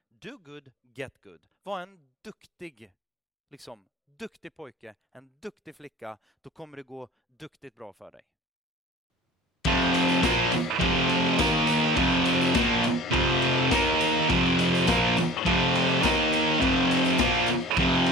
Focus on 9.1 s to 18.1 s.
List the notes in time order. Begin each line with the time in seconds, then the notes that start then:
9.64 F2 C3 F3, kick, ride, tambourine
9.82 tambourine
9.94 ride, tambourine
10.09 tambourine
10.22 A#2 F3 A#3, kick, snare, ride, tambourine
10.52 muted distorted electric guitar stroke, ride, tambourine
10.79 F2 C3 F3, kick, ride
11.09 ride, tambourine
11.26 tambourine
11.39 D#3 A#3 D#4, kick, snare, ride, tambourine
11.67 ride, tambourine
11.96 F2 C3 F3, kick, ride, tambourine
12.11 tambourine
12.25 ride, tambourine
12.41 tambourine
12.54 A#2 F3 A#3, kick, snare, ride, tambourine
12.83 muted distorted electric guitar stroke, ride, tambourine
13.11 F2 C3 F3, kick, ride
13.42 ride, tambourine
13.71 D#3 A#3 D#4, kick, snare, ride, tambourine
14.01 ride, tambourine
14.29 F2 C3 F3, kick, ride, tambourine
14.46 tambourine
14.59 ride, tambourine
14.75 tambourine
14.87 A#2 F3 A#3, kick, snare, ride, tambourine
15.17 muted distorted electric guitar stroke, ride, tambourine
15.45 F2 C3 F3, kick, ride
15.74 ride, tambourine
15.89 tambourine
16.02 D#3 A#3 D#4, kick, snare, ride, tambourine
16.33 ride, tambourine
16.60 F2 C3 F3, kick, ride
16.65 tambourine
16.91 ride, tambourine
17.05 tambourine
17.18 A#2 F3 A#3, kick, snare, ride, tambourine
17.47 muted distorted electric guitar stroke, ride, tambourine
17.60 tambourine
17.74 kick, ride, tambourine
17.79 F2 C3 F3
18.04 ride, tambourine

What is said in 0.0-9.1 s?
Do good, get good. Var en duktig, liksom, duktig pojke, en duktig flicka, då kommer det gå duktigt bra för dig.